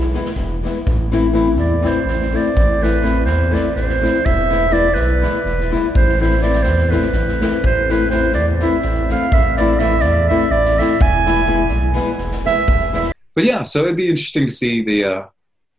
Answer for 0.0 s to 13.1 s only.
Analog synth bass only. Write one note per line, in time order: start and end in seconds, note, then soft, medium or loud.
0.00 0.17 B1 medium
0.37 0.67 E1 medium
0.88 1.56 A1 loud
1.55 1.86 E2 loud
2.05 2.36 A1 medium
2.56 3.27 A1 loud
3.25 3.55 E2 loud
3.76 4.06 A1 medium
4.26 4.97 E1 loud
4.95 5.25 B1 loud
5.45 5.75 E1 medium
5.96 6.68 A1 loud
6.66 6.95 E2 loud
7.14 7.44 A1 medium
7.65 8.36 A1 loud
8.35 8.64 E2 medium
8.84 9.14 A1 medium
9.34 10.03 A1 medium
10.01 10.31 E2 loud
10.51 10.81 A1 loud
11.01 11.71 E1 loud
11.69 11.99 B1 loud
12.19 12.49 E1 medium
12.68 13.12 E1 loud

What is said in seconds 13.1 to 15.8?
But yeah, so it'd be interesting to see the. Uh,